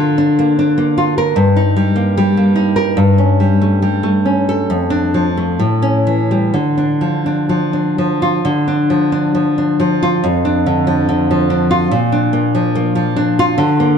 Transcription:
nylon-string guitar
Already playing: D3
0.00 F4
0.18 D4
0.39 A#3
0.59 D4
0.78 A#3
0.98 F4
1.18 A#4
1.36 G2
1.56 D#4
1.76 G3
1.96 A#3
2.17 G3
2.37 A#3
2.56 D#4
2.76 A#4
2.97 G2
3.18 C#4
3.40 G3
3.61 A3
3.82 G3
4.03 A3
4.25 C#4
4.49 A4
4.70 F2
4.90 D4
5.14 F3
5.37 A3
5.59 A2
5.82 C#4
6.07 E3
6.31 G3
6.54 D3
6.78 D4
7.01 F3
7.26 D4
7.49 F3
7.73 D4
7.98 F3
8.22 F4
8.45 D3
8.68 D4
8.90 F3
9.12 D4
9.35 F3
9.58 D4
9.80 F3
10.03 F4
10.24 F2
10.45 D4
10.66 D3
10.87 F3
11.09 D3
11.31 F3
11.50 D4
11.71 F4
11.91 A#2
12.12 D4
12.33 A#3
12.55 F3
12.75 A#3
12.95 F3
13.16 D4
13.39 F4
13.58 D3
13.80 A#3

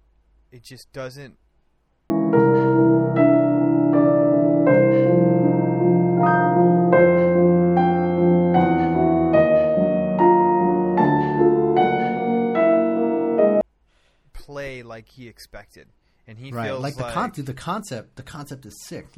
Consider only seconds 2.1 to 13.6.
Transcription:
grand piano
Already playing: C#2 D#3 E3 C#4 E5 G#5 C#6 A#6
2.33 C2 A#4
2.75 E3
3.16 D4 E5
3.57 E3
3.93 D3 D5
4.31 E3
4.67 C2 C5
5.06 F3
5.43 D#4
5.80 F3
6.17 D#3 F5 A#5
6.23 D#6 G6
6.56 F3
6.92 F2 C5
7.35 F3
7.77 C4 G5
8.18 F3
8.54 E2 F#5
8.94 E4 F#4
9.33 D#2 D#5
9.77 F#3
10.19 F4 A#5
10.59 F#3
10.97 D2 A5
11.38 F4 A4
11.77 F#1 F#5
12.17 A#3
12.55 E4 E5
12.96 A#3
13.38 G#3 D#5

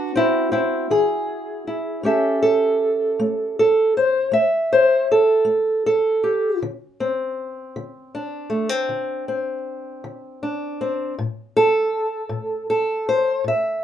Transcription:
steel-string acoustic guitar
Already playing: D4 E4 F#4 B4
0.15 C4 E4
0.52 C4 E4
0.91 E3 G#4
1.67 E4
2.03 A3 C#4 G4 A4 E5
2.42 A4
3.19 A3
3.59 A4
3.97 C5
4.32 A3 E5
4.73 C5
5.12 A4
5.45 A3
5.86 A4
6.24 G4
6.62 D3
7.00 C4
7.76 D3
8.15 D4
8.50 A3
8.69 C4
8.89 D3
9.28 C4
10.04 D3
10.43 D4
10.81 C4
11.19 A2
11.57 A4
12.29 A2
12.70 A4
13.09 C5
13.44 A2 E5

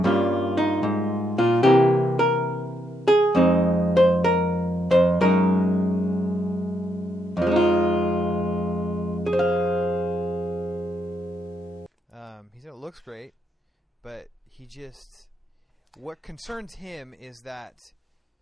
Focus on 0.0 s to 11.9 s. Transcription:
hollow-body jazz guitar
0.04 G2 G3 A#3 C#4 F4
0.57 D#4
0.83 G#2
1.38 A#2 F4
1.63 C3 E3 A#3 E4 G4
2.19 A#4
3.08 G#4
3.35 F2 G#3 C4 D#4
3.97 C5
4.24 A#4
4.91 F2 C5
5.21 F#2 F#3 G#3 D#4 A#4
7.37 F2
7.42 F3
7.47 G#3
7.51 D#4
7.56 F4
9.26 G#4
9.33 C5
9.39 F5

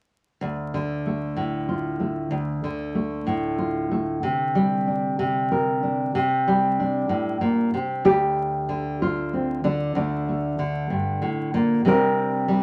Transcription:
nylon-string guitar
0.41 D2
0.74 D3
1.06 A3
1.36 A2
1.69 F4
2.00 A3
2.31 D2
2.64 D3
2.95 A3
3.27 A2
3.59 F4
3.91 A3
4.23 C3
4.55 G3
4.87 D4
5.19 C3
5.52 A#4
5.83 D4
6.15 C3
6.48 G3
6.80 D4
7.09 A2
7.41 A#2
7.74 C3
8.05 D2 G4
8.69 D3
9.02 F4
9.33 C4
9.64 D3 D4
9.95 D2 D4
10.28 A3
10.59 D3
10.90 G2
11.22 A2
11.54 A#2
11.85 C3 G3 C4 D4 A#4
12.48 G3

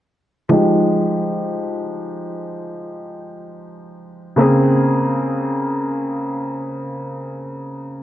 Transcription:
felt piano
0.49 F3 G#3 D#4
0.53 G4
4.36 C#3 A#3 C4
4.40 G#4

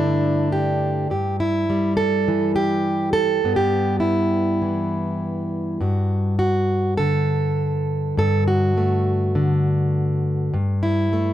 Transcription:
steel-string acoustic guitar
Already playing: G2 D3 A3 D4 E4
0.52 G4
1.10 G2 G4
1.40 E4
1.70 G3
1.97 A4
2.28 E3
2.56 G4
3.13 A4
3.44 G2 B3
3.56 G4
4.00 E4
4.62 E3
5.81 G2 F#4
6.39 F#4
6.97 D3 A4
8.17 G2 A4
8.48 F#4
8.77 A3
9.35 D3
10.54 G2
10.83 E4
11.13 A3

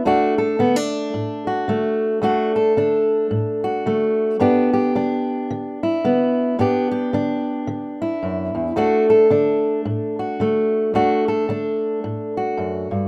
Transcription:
steel-string acoustic guitar
0.05 D2 A3 D4 F#4
0.38 A4
0.59 D3 B3
0.76 D4
1.14 A2
1.47 F#4
1.68 D3 A3
2.22 D2 A3 D4 F#4
2.56 A4
2.77 D3 D4
3.31 A2
3.64 F#4
3.86 D3 A3
4.40 G2 B3 D4 G4
4.74 G4
4.95 D3 D4
5.50 D3
5.83 E4
6.04 D3 B3
6.59 G2 B3 D4 G4
6.91 G4
7.13 D3 D4
7.67 D3
8.02 E4
8.23 F#2
8.55 E2
8.76 D2 A3 D4 F#4
9.10 A4
9.30 D3 D4
9.85 A2
10.19 F#4
10.40 D3 A3
10.94 D2 A3 D4 F#4
11.28 A4
11.49 D3 D4
12.04 A2
12.37 F#4
12.57 F#2
12.91 G2

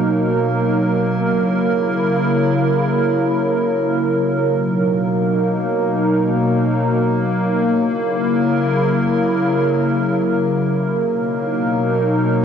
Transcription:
analog synth pad
Already playing: B2 F#3 A#3 D#4 A#4
1.28 C#3 E4
4.54 B2 A#3 D#4
7.81 C#3 F#3 E4 A#4
11.07 B2 F#3 A#3 D#4 A#4

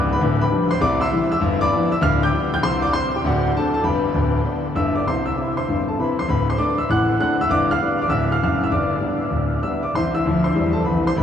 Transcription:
grand piano
Already playing: C#1 C#2
0.13 B4 B5
0.21 D1 D2
0.42 B4 G5 B5
0.51 F3 G3 D4
0.71 C5 C6
0.81 C2 C3 D5 D6
1.01 E5 C6 E6
1.12 E3 G3 E4
1.32 E5 E6
1.41 G1 G2
1.61 D5 B5 D6
1.73 F3 B3 E4
1.92 E5 E6
2.01 D1 D2 F5 F6
2.23 G5 D6 G6
2.33 G3 B3 F4
2.54 G5 G6
2.63 C2 C3 C5 C6
2.82 D5 D6
2.93 G3 C4 E4 C5 C6
3.16 G4 G5
3.24 D1 D2 F#4 D5 F#5
3.56 D3 C4 D4 A4 A5
3.74 A4 A5
3.83 G1 G2 B4 G5 B5
4.14 D1 D2
4.45 D3 B3 D4
4.75 G1 G2 E5 E6
4.95 D5 D6
5.06 C2 C3 C5 C6
5.25 E5 E6
5.37 C3 C4 E4
5.57 C5 C6
5.68 G1 G2
5.88 A4 A5
5.98 C3 C4 E4 B4 B5
6.19 C5 C6
6.28 D1 D2 B4 B5
6.50 C5 C6
6.58 A3 C4 D4 D5 D6
6.78 E5 E6
6.90 A1 A2 F#5 F#6
7.20 A3 C4 D4 F#5 F#6
7.41 E5 E6
7.49 G1 G2 D5 D6
7.71 F5 F6
7.81 G3 B3 D4
8.02 D5 D6
8.08 D1 D2 E5 E6
8.32 F5 F6
8.42 F#1 F#2 F5 F6
8.64 E5 E6
8.71 G1 G2 D5 D6
9.00 G3 B3 D4
9.30 D1 D2
9.62 G3 B3 D4 E5 E6
9.83 D5 D6
9.95 C2 E3 C5 C6
10.15 E5 E6
10.25 D2 F3
10.44 C5 C6
10.54 E2 G3
10.73 A4 A5
10.84 C2 E3 B4 B5
11.07 C5 C6
11.16 D1 D2 B4 B5

